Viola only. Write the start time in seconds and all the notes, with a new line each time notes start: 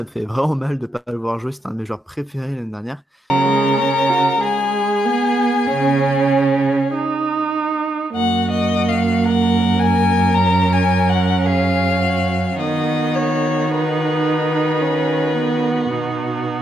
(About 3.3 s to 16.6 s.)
Already playing: F#3
3.46 G#3
3.78 C#4
4.09 F#4
4.41 G#3
5.05 B3
5.67 C#4
6.94 D#4
8.16 A#3
10.36 C#4
12.60 B3
13.71 D#4
14.82 C#4
15.37 B3
15.91 D#4